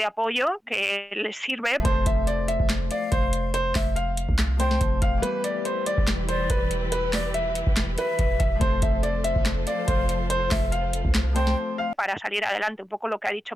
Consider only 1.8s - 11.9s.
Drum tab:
HH |x-x-x-x-x-x-x-x-|x-o-x-x-x-x-x-x-|x-x-x-x-x-x-x-x-|x-o-x-x-x-x-x-x-|
CP |--------x-------|--x-----x-------|--------x-------|--x-----x-------|
SD |--------o-------|--o-----o--o----|--------o-------|--o-----o-------|
BD |o-o----o----o---|--o----o----o-o-|-------o----o---|-------o----o-o-|

HH |x-x-x-x-x-x-x-x-|x-o-x-x-x-x-----|
CP |--------x-------|--x-----x-------|
SD |--------o-------|--o-----o--o----|
BD |o-o----o----o---|--o----o--------|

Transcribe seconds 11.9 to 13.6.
para salir adelante, un poco lo que ha dicho